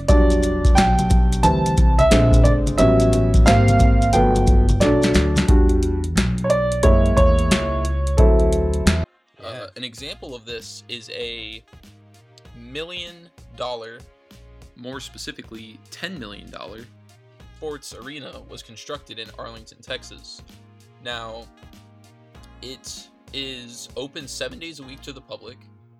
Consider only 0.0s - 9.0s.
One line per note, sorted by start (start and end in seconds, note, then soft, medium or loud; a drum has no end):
0.08 0.73 E1 loud
0.08 1.40 F#3 medium
0.08 1.40 G3 medium
0.08 1.41 D4 medium
0.08 0.78 D5 loud
0.08 kick loud
0.08 closed hi-hat medium
0.08 maracas medium
0.30 closed hi-hat medium
0.30 maracas soft
0.43 closed hi-hat medium
0.43 maracas soft
0.65 kick loud
0.65 closed hi-hat soft
0.65 maracas soft
0.75 1.41 B1 medium
0.75 1.45 G5 loud
0.75 snare loud
0.75 closed hi-hat loud
0.75 maracas medium
0.99 closed hi-hat medium
0.99 high conga medium
0.99 maracas soft
1.10 kick medium
1.10 closed hi-hat medium
1.10 low conga medium
1.10 maracas soft
1.33 closed hi-hat medium
1.33 maracas medium
1.43 1.76 D2 medium
1.43 1.93 E3 medium
1.43 1.93 G3 soft
1.43 1.93 C4 medium
1.43 2.01 A5 medium
1.43 closed hi-hat medium
1.43 maracas medium
1.66 closed hi-hat soft
1.66 high conga soft
1.66 maracas soft
1.77 2.10 C2 medium
1.77 kick medium
1.77 closed hi-hat medium
1.77 maracas soft
1.99 2.41 E5 loud
1.99 closed hi-hat soft
1.99 high conga medium
1.99 maracas soft
2.11 2.44 A#1 loud
2.11 2.75 D3 medium
2.11 2.76 G#3 medium
2.11 2.76 C4 medium
2.11 snare loud
2.11 closed hi-hat medium
2.11 maracas medium
2.32 kick medium
2.32 closed hi-hat medium
2.32 maracas soft
2.44 2.77 G1 medium
2.44 2.51 D5 medium
2.44 closed hi-hat medium
2.44 high conga soft
2.44 low conga medium
2.44 maracas soft
2.67 closed hi-hat medium
2.67 high conga medium
2.67 maracas soft
2.78 3.43 A1 medium
2.78 3.43 F#3 medium
2.78 3.43 G3 medium
2.78 3.43 B3 medium
2.78 3.43 C#4 medium
2.78 3.48 E5 loud
2.78 closed hi-hat medium
2.78 maracas medium
3.00 closed hi-hat soft
3.00 maracas soft
3.13 closed hi-hat medium
3.13 low conga medium
3.13 maracas soft
3.34 kick medium
3.34 closed hi-hat soft
3.34 maracas medium
3.46 4.11 G#1 loud
3.46 4.10 G3 medium
3.46 4.11 A#3 medium
3.46 4.11 C4 medium
3.46 4.16 F5 medium
3.46 snare loud
3.46 closed hi-hat medium
3.46 maracas medium
3.68 closed hi-hat medium
3.68 high conga medium
3.68 maracas soft
3.79 kick medium
3.79 closed hi-hat medium
3.79 low conga medium
3.79 maracas soft
4.02 closed hi-hat medium
4.02 maracas soft
4.13 4.78 G1 medium
4.13 4.62 F#3 soft
4.13 4.63 A3 soft
4.13 4.63 B3 medium
4.13 4.83 G5 medium
4.13 closed hi-hat loud
4.13 maracas medium
4.35 closed hi-hat soft
4.35 high conga soft
4.35 maracas soft
4.47 kick medium
4.47 closed hi-hat medium
4.47 maracas soft
4.69 closed hi-hat medium
4.69 high conga medium
4.69 maracas soft
4.80 5.13 B1 loud
4.80 5.45 F#3 medium
4.80 5.46 A3 medium
4.80 5.46 D4 medium
4.80 5.32 D5 medium
4.80 snare medium
4.80 closed hi-hat medium
4.80 maracas soft
5.02 snare medium
5.02 closed hi-hat medium
5.02 maracas medium
5.14 5.47 D2 medium
5.14 snare medium
5.14 closed hi-hat medium
5.14 high conga soft
5.14 low conga medium
5.14 maracas soft
5.36 snare medium
5.36 closed hi-hat medium
5.36 high conga medium
5.36 maracas soft
5.48 6.13 E2 medium
5.48 5.97 G3 medium
5.48 5.98 D4 medium
5.48 5.98 F#4 medium
5.48 kick loud
5.48 closed hi-hat medium
5.69 closed hi-hat soft
5.83 closed hi-hat medium
6.04 closed hi-hat soft
6.16 6.80 B1 medium
6.16 snare medium
6.16 closed hi-hat medium
6.38 closed hi-hat soft
6.44 6.49 C#5 medium
6.50 6.81 D5 medium
6.50 closed hi-hat medium
6.72 closed hi-hat medium
6.83 7.16 F#2 medium
6.83 7.80 G#3 soft
6.83 7.81 A#3 soft
6.83 7.81 E4 medium
6.83 7.15 C#5 medium
6.83 kick medium
6.83 closed hi-hat medium
7.06 closed hi-hat soft
7.17 7.49 E2 medium
7.17 8.21 C#5 loud
7.17 kick medium
7.17 closed hi-hat medium
7.39 closed hi-hat soft
7.51 8.15 C#2 medium
7.51 snare loud
7.51 closed hi-hat medium
7.85 closed hi-hat medium
8.07 closed hi-hat soft
8.17 8.82 D2 loud
8.17 9.04 F#3 medium
8.17 9.04 C4 medium
8.17 9.04 E4 medium
8.17 9.04 A4 medium
8.17 kick loud
8.17 closed hi-hat medium
8.40 closed hi-hat soft
8.53 closed hi-hat medium
8.74 closed hi-hat soft
8.86 9.04 E2 medium
8.86 snare loud
8.86 closed hi-hat medium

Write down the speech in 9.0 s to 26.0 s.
Yeah. Uh, an example of this is a million dollar, more specifically, $10 million sports arena was constructed in Arlington, Texas. Now, it is open seven days a week to the public,